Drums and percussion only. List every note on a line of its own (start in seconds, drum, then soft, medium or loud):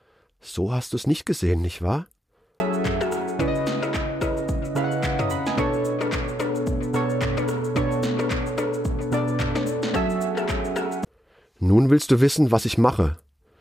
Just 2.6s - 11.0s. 2.73 shaker soft
2.85 kick medium
2.85 clap loud
2.85 mid tom medium
2.85 shaker medium
3.01 cross-stick medium
3.01 shaker medium
3.12 cross-stick loud
3.12 shaker loud
3.28 shaker soft
3.40 kick loud
3.40 shaker medium
3.55 shaker soft
3.67 snare medium
3.67 shaker medium
3.83 cross-stick medium
3.83 shaker medium
3.94 kick loud
3.94 clap medium
3.94 shaker medium
4.21 kick medium
4.21 cross-stick loud
4.21 shaker medium
4.37 shaker medium
4.49 kick loud
4.49 shaker medium
4.65 shaker soft
4.76 cross-stick medium
4.76 shaker medium
4.91 shaker soft
5.03 kick medium
5.03 clap medium
5.03 shaker medium
5.19 cross-stick medium
5.19 mid tom loud
5.19 shaker medium
5.30 shaker loud
5.46 snare medium
5.46 shaker medium
5.58 kick loud
5.58 shaker medium
5.73 shaker soft
5.85 shaker medium
6.01 cross-stick medium
6.01 shaker medium
6.12 kick medium
6.12 clap medium
6.12 shaker medium
6.28 shaker soft
6.40 cross-stick loud
6.40 shaker loud
6.55 shaker medium
6.67 kick loud
6.67 shaker medium
6.83 shaker soft
6.94 cross-stick medium
6.94 shaker medium
7.10 shaker soft
7.21 kick medium
7.21 clap loud
7.21 mid tom medium
7.21 shaker medium
7.37 cross-stick medium
7.37 shaker medium
7.48 cross-stick loud
7.48 shaker loud
7.64 shaker medium
7.76 kick loud
7.76 shaker medium
7.92 shaker soft
8.03 snare medium
8.03 shaker medium
8.19 cross-stick medium
8.19 shaker soft
8.31 kick medium
8.31 clap medium
8.31 shaker medium
8.46 shaker soft
8.58 cross-stick loud
8.58 shaker medium
8.74 shaker medium
8.85 kick loud
8.85 shaker medium
9.01 shaker soft
9.12 cross-stick medium
9.12 shaker medium
9.28 shaker soft
9.39 kick medium
9.39 clap loud
9.39 mid tom medium
9.39 shaker medium
9.56 snare medium
9.56 shaker medium
9.67 shaker loud
9.83 snare medium
9.83 shaker medium
9.94 kick loud
9.94 shaker medium
10.10 shaker soft
10.21 shaker medium
10.37 cross-stick medium
10.37 shaker medium
10.49 kick loud
10.49 clap medium
10.49 shaker medium
10.65 shaker soft
10.76 cross-stick loud
10.76 shaker medium
10.92 shaker medium